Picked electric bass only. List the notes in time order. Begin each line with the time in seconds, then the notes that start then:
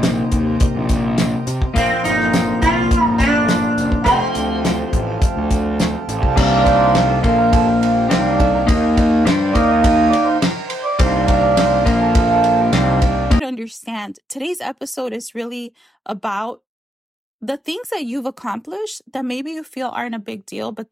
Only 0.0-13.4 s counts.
Already playing: A#1
0.32 D#2
0.76 A#1
1.47 C3
1.76 A#1
2.06 G1
2.62 C2
3.07 G1
3.78 F#1
4.06 F1
4.36 D2
4.93 A1
5.36 D2
6.08 A1
6.23 C2
6.37 C2
7.24 A#1
8.10 C2
8.40 C2
8.68 D#2
9.26 G2
9.55 D#2
10.99 C2
11.86 A#1
12.73 C2
13.02 C2
13.31 D#2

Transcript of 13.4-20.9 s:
to understand today's episode is really about the things that you've accomplished that maybe you feel aren't a big deal, but